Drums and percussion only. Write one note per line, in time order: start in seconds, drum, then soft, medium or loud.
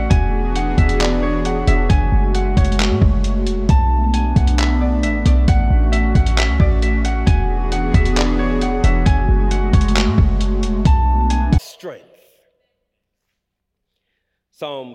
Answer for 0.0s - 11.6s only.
0.11 kick loud
0.11 closed hi-hat medium
0.56 closed hi-hat medium
0.78 kick medium
0.78 closed hi-hat soft
0.89 closed hi-hat medium
1.00 clap loud
1.00 closed hi-hat medium
1.45 closed hi-hat medium
1.67 closed hi-hat medium
1.90 kick loud
1.90 closed hi-hat medium
2.35 closed hi-hat medium
2.57 kick medium
2.57 closed hi-hat medium
2.65 closed hi-hat medium
2.72 closed hi-hat medium
2.79 clap loud
2.79 closed hi-hat medium
3.02 kick medium
3.24 closed hi-hat medium
3.47 closed hi-hat medium
3.69 kick loud
3.69 closed hi-hat medium
4.14 closed hi-hat medium
4.36 kick medium
4.36 closed hi-hat soft
4.47 closed hi-hat medium
4.58 clap loud
4.58 closed hi-hat medium
5.03 closed hi-hat medium
5.26 closed hi-hat medium
5.48 kick loud
5.48 closed hi-hat medium
5.93 closed hi-hat medium
6.15 kick medium
6.15 closed hi-hat soft
6.26 closed hi-hat medium
6.37 clap loud
6.37 closed hi-hat medium
6.60 kick medium
6.82 closed hi-hat medium
7.05 closed hi-hat medium
7.27 kick loud
7.27 closed hi-hat medium
7.72 closed hi-hat medium
7.94 kick medium
7.94 closed hi-hat soft
8.05 closed hi-hat medium
8.17 clap loud
8.17 closed hi-hat medium
8.61 closed hi-hat medium
8.84 closed hi-hat medium
9.06 kick loud
9.06 closed hi-hat medium
9.51 closed hi-hat medium
9.73 kick medium
9.73 closed hi-hat medium
9.81 closed hi-hat medium
9.88 closed hi-hat medium
9.96 clap loud
9.96 closed hi-hat medium
10.18 kick medium
10.41 closed hi-hat medium
10.63 closed hi-hat medium
10.85 kick loud
10.85 closed hi-hat medium
11.30 closed hi-hat medium
11.53 kick medium
11.53 closed hi-hat medium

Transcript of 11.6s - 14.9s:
strength. Psalm